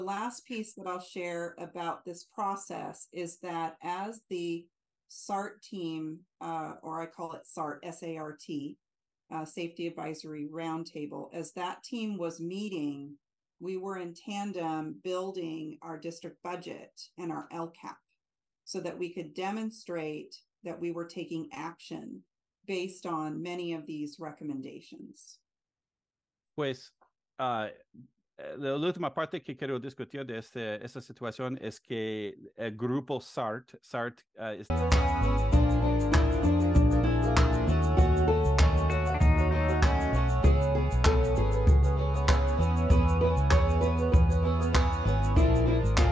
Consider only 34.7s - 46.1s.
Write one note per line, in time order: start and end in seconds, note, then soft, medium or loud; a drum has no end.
34.70 35.19 E2 medium
34.70 34.88 B3 medium
34.77 34.90 B3 soft
34.77 34.91 C#4 medium
34.77 34.91 G#4 medium
34.77 shaker soft
34.91 35.20 E3 medium
34.91 35.21 B3 medium
34.91 35.36 C#4 medium
34.91 35.22 C#4 medium
34.91 35.23 G#4 medium
34.91 kick medium
34.91 clap loud
34.91 shaker medium
35.08 shaker soft
35.21 35.50 G#1 medium
35.21 35.52 E3 medium
35.21 35.52 B3 medium
35.21 35.52 C#4 medium
35.21 35.52 G#4 medium
35.21 shaker soft
35.38 shaker medium
35.52 36.00 A#1 medium
35.52 35.83 A#2 medium
35.52 35.83 D3 medium
35.52 35.81 F3 medium
35.52 35.82 A#3 medium
35.52 35.81 D4 medium
35.52 35.83 D4 medium
35.52 35.83 G#4 medium
35.52 kick medium
35.52 shaker medium
35.70 shaker soft
35.82 36.13 F3 medium
35.82 36.12 A#3 medium
35.82 36.11 D4 medium
35.82 36.13 D4 medium
35.82 36.13 G#4 medium
36.00 36.41 G#1 medium
36.00 shaker soft
36.12 36.44 A#2 medium
36.12 36.44 D3 medium
36.12 36.42 F3 medium
36.12 36.42 A#3 medium
36.12 36.43 D4 medium
36.12 36.41 E4 medium
36.12 36.44 G#4 medium
36.12 kick loud
36.12 clap loud
36.12 shaker medium
36.32 shaker soft
36.43 36.73 F2 medium
36.43 36.61 F3 medium
36.43 36.60 A#3 soft
36.43 36.74 D4 medium
36.43 36.60 D4 medium
36.43 36.58 G#4 medium
36.43 shaker soft
36.60 36.92 F3 soft
36.60 36.91 A#3 soft
36.60 36.90 D4 soft
36.60 36.89 G#4 medium
36.60 shaker soft
36.75 37.64 A#1 loud
36.75 37.03 D4 medium
36.75 kick loud
36.75 shaker medium
36.90 37.03 F3 soft
36.90 37.04 A#3 soft
36.90 37.05 D4 soft
36.90 37.05 G#4 soft
36.90 shaker soft
37.03 37.22 F3 medium
37.03 37.23 A#3 medium
37.03 37.22 D4 medium
37.03 38.00 E4 medium
37.03 37.22 G#4 medium
37.23 37.35 F3 soft
37.23 37.36 A#3 soft
37.23 37.37 D4 soft
37.23 37.36 G#4 soft
37.23 shaker soft
37.36 37.68 A#2 medium
37.36 37.68 D3 medium
37.36 37.66 F3 medium
37.36 37.68 A#3 medium
37.36 37.68 D4 medium
37.36 37.68 G#4 medium
37.36 kick medium
37.36 clap loud
37.36 shaker medium
37.53 shaker soft
37.67 37.96 D#2 medium
37.67 37.96 F#3 medium
37.67 37.97 A3 medium
37.67 37.97 C#4 medium
37.67 37.97 F#4 medium
37.67 shaker soft
37.83 shaker medium
37.97 38.42 D#2 loud
37.97 38.28 D#3 medium
37.97 38.26 F#3 medium
37.97 38.27 A3 medium
37.97 38.28 C#4 medium
37.97 38.27 F#4 loud
37.97 38.29 F#4 medium
37.97 kick loud
37.97 shaker medium
38.17 shaker soft
38.27 38.57 F#3 medium
38.27 38.58 A3 medium
38.27 38.59 C#4 medium
38.27 38.59 F#4 medium
38.27 39.17 A4 medium
38.44 38.58 C#2 medium
38.44 shaker soft
38.58 39.18 D#2 medium
38.58 38.90 D#3 medium
38.58 38.88 F#3 medium
38.58 38.89 A3 medium
38.58 38.89 C#4 medium
38.58 38.90 F#4 medium
38.58 kick loud
38.58 clap loud
38.58 shaker medium
38.77 shaker soft
38.89 39.07 F#3 medium
38.89 39.07 A3 medium
38.89 39.08 C#4 medium
38.89 39.15 F#4 medium
38.89 39.06 F#4 medium
38.89 shaker soft
39.06 39.38 A3 soft
39.06 39.37 C#4 soft
39.06 39.36 F#4 medium
39.06 shaker soft
39.14 39.20 D4 medium
39.20 40.09 D#2 medium
39.20 39.50 D#4 medium
39.20 kick loud
39.20 shaker medium
39.37 39.51 A3 soft
39.37 39.51 C#4 medium
39.37 39.52 F#4 soft
39.37 shaker soft
39.51 39.69 F#3 medium
39.51 39.69 A3 medium
39.51 39.69 C#4 medium
39.51 39.83 D#4 medium
39.51 39.67 F#4 medium
39.68 39.82 A3 soft
39.68 39.82 C#4 medium
39.68 39.83 F#4 medium
39.68 shaker soft
39.82 40.14 D#3 medium
39.82 40.12 F#3 medium
39.82 40.13 A3 medium
39.82 40.27 C#4 medium
39.82 40.13 C#4 medium
39.82 40.14 F#4 medium
39.82 kick medium
39.82 clap loud
39.82 shaker medium
40.00 shaker soft
40.12 40.41 B1 medium
40.12 40.44 F#3 medium
40.12 40.43 A3 medium
40.12 40.43 C#4 medium
40.12 40.44 F#4 medium
40.12 shaker soft
40.29 shaker soft
40.42 40.88 C#2 medium
40.42 40.74 C#3 medium
40.42 40.73 E3 medium
40.42 40.73 B3 medium
40.42 40.74 C#4 medium
40.42 40.73 G#4 medium
40.42 40.75 G#4 medium
40.42 kick medium
40.42 shaker medium
40.62 shaker soft
40.74 41.04 E3 medium
40.74 41.05 B3 medium
40.74 41.05 C#4 medium
40.74 41.06 G#4 medium
40.91 41.33 B1 medium
40.91 shaker soft
41.04 41.36 C#3 medium
41.04 41.33 E3 medium
41.04 41.34 B3 medium
41.04 41.35 C#4 medium
41.04 41.35 A4 medium
41.04 kick loud
41.04 clap loud
41.04 shaker medium
41.24 shaker soft
41.34 41.65 G#1 medium
41.34 41.52 E3 medium
41.34 41.52 B3 soft
41.34 41.52 C#4 medium
41.34 41.50 G#4 medium
41.34 41.68 G#4 medium
41.34 shaker soft
41.51 41.83 B3 soft
41.51 41.83 C#4 soft
41.51 41.81 G#4 medium
41.51 shaker soft
41.67 42.55 C#2 loud
41.67 41.97 G#4 medium
41.67 kick loud
41.67 shaker medium
41.83 41.96 B3 soft
41.83 41.97 C#4 soft
41.83 41.97 G#4 soft
41.83 shaker soft
41.96 42.14 E3 medium
41.96 42.15 B3 medium
41.96 42.13 C#4 medium
41.96 42.12 G#4 medium
42.14 42.27 B3 soft
42.14 42.27 C#4 medium
42.14 42.27 G#4 medium
42.14 shaker soft
42.27 42.59 C#3 medium
42.27 42.56 E3 medium
42.27 42.57 B3 medium
42.27 42.58 C#4 medium
42.27 42.59 G#4 medium
42.27 kick medium
42.27 clap loud
42.27 shaker medium
42.48 shaker soft
42.57 42.88 E2 medium
42.57 42.88 E3 medium
42.57 42.89 B3 medium
42.57 42.89 C#4 medium
42.57 42.90 G#4 medium
42.62 shaker soft
42.77 shaker medium
42.89 43.34 E2 medium
42.89 43.21 E3 medium
42.89 43.21 B3 medium
42.89 43.21 C#4 medium
42.89 43.22 G#4 medium
42.89 43.20 B4 medium
42.89 kick loud
42.89 shaker medium
43.08 shaker soft
43.21 43.50 E3 medium
43.21 43.50 B3 medium
43.21 43.52 C#4 medium
43.21 43.52 G#4 medium
43.21 43.29 B4 medium
43.36 43.50 C#2 medium
43.36 shaker soft
43.51 44.10 E2 medium
43.51 43.80 E3 medium
43.51 43.81 B3 medium
43.51 43.82 C#4 medium
43.51 43.83 G#4 medium
43.51 43.80 C#5 loud
43.51 kick loud
43.51 clap loud
43.51 shaker medium
43.69 shaker soft
43.81 43.99 E3 medium
43.81 44.00 B3 medium
43.81 43.99 C#4 medium
43.81 43.98 G#4 medium
43.81 44.11 B4 medium
43.81 shaker soft
43.98 44.30 B3 soft
43.98 44.29 C#4 soft
43.98 44.28 G#4 soft
43.98 shaker medium
44.12 45.02 E2 loud
44.12 44.41 B4 medium
44.12 kick loud
44.12 shaker medium
44.29 44.42 B3 soft
44.29 44.44 C#4 soft
44.29 44.44 G#4 soft
44.29 shaker soft
44.42 44.60 E3 medium
44.42 44.61 B3 medium
44.42 44.59 C#4 medium
44.42 44.58 G#4 medium
44.59 44.72 B3 medium
44.59 44.73 C#4 soft
44.59 44.73 G#4 medium
44.59 shaker soft
44.73 45.03 E3 medium
44.73 45.04 B3 medium
44.73 45.04 C#4 medium
44.73 45.05 G#4 medium
44.73 kick medium
44.73 clap loud
44.73 shaker medium
44.93 shaker soft
45.04 45.34 G#1 medium
45.04 45.36 E3 medium
45.04 45.36 B3 medium
45.04 45.36 C#4 medium
45.04 45.36 G#4 medium
45.04 shaker soft
45.23 shaker medium
45.36 45.80 A#1 loud
45.36 45.67 A#2 medium
45.36 45.67 D3 medium
45.36 45.64 F3 medium
45.36 45.65 A#3 medium
45.36 45.66 D4 medium
45.36 45.67 E4 medium
45.36 45.67 G#4 medium
45.36 kick loud
45.36 shaker medium
45.55 shaker soft
45.66 45.96 F3 medium
45.66 45.96 A#3 medium
45.66 45.97 D4 medium
45.66 45.76 E4 medium
45.66 45.97 G#4 medium
45.83 46.11 G#1 medium
45.83 shaker soft
45.97 46.11 A#2 medium
45.97 46.11 D3 medium
45.97 46.11 F3 medium
45.97 46.11 A#3 medium
45.97 46.11 D4 medium
45.97 46.11 F4 medium
45.97 46.11 G#4 medium
45.97 kick loud
45.97 clap loud
45.97 shaker medium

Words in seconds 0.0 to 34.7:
last piece that I'll share about this process is that as the SART team, uh, or I call it SART, S-A-R-T, uh, Safety Advisory Roundtable, as that team was meeting we were in tandem building our district budget and our LCAP so that we could demonstrate that we were taking action based on many of these recommendations. Pues uh, la última parte que quiero discutir de este, esta situación es que el grupo SART, SART uh, es